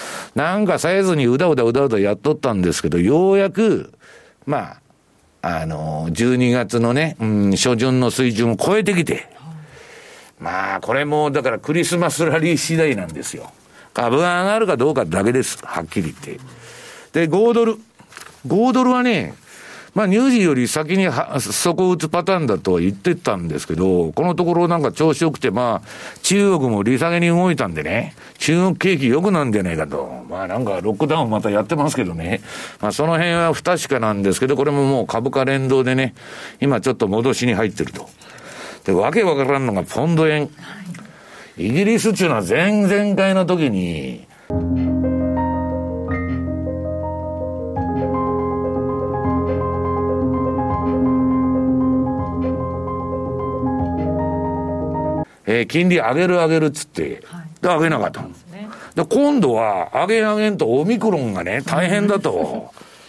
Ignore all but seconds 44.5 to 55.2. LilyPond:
<<
  \new Staff \with { instrumentName = "Grand piano" } { \time 3/4 \key f \minor \tempo 4 = 118 << { r4 \tuplet 3/2 { r4 bes''8~ } bes''16 r8. | <ees''' bes''' c''''>2. | r8. c'''8 r4. r16 | r2. |
r2. | r2. | r8. bes''8 r4. r16 | } \\ { r2. | r2. | aes''16 aes'16 c''8 aes'16 c'''16 aes'16 c''16 aes'16 c'''16 c''16 aes''16 | c'''16 aes'16 c''16 c'''16 aes'16 c'''16 aes'16 c''16 aes'16 c'''16 c''16 aes''16 |
c'''16 aes'16 c''16 c'''16 aes'16 c'''16 aes'16 c''16 aes'16 c'''16 c''16 aes''16 | c'''16 aes'16 c''16 c'''16 aes'16 c'''16 aes'16 c''16 aes'16 c'''16 c''16 aes''16 | aes''16 aes'16 ees''8 aes'16 bes''16 aes'16 ees''16 aes'16 bes''16 ees''16 aes''16 | } >> }
  \new Staff \with { instrumentName = "Grand piano" } { \clef bass \time 3/4 \key f \minor \tuplet 3/2 { f,8 c8 ees'8 c''8 ees''4 ees''8 c''8 bes'8 } | \tuplet 3/2 { f,8 c8 ees'8 c''8 ees''8 bes''8 ees''8 c''8 bes'8 } | \tuplet 3/2 { f,8 c8 c'8 } r4 \tuplet 3/2 { c8 c'8 c8 } | \tuplet 3/2 { f,8 c'8 c8 } r4 \tuplet 3/2 { c8 c'8 c8 } |
\tuplet 3/2 { f,8 c'8 c8 } r4 \tuplet 3/2 { c8 c'8 c8 } | \tuplet 3/2 { f,8 c'8 c8 } r4 \tuplet 3/2 { c8 c'8 c8 } | \tuplet 3/2 { f,8 ees8 ees'8 } r4 \tuplet 3/2 { ees8 ees'8 ees8 } | }
>>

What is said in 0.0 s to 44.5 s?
なんかさえずにうだうだうだうだやっとったんですけど、ようやく、ま あ、あの、12月のね、うん、初旬の水準を超えてきて、まあ、これも、だからクリスマスラリー次第なんですよ。株が上がるかどうかだけです。はっきり言って。で、5ドル。5ドルはね、まあ、乳児より先に底を打つパターンだとは言ってたんですけど、このところなんか調子よくて、まあ、中国も利下げに動いたんでね、中国景気良くなんじゃないかと。まあ、なんかロックダウンまたやってますけどね。まあ、その辺は不確かなんですけど、これももう株価連動でね、今ちょっと戻しに入ってると。で、わけわからんのがポンド円。イギリスっていうのは前々回の時に、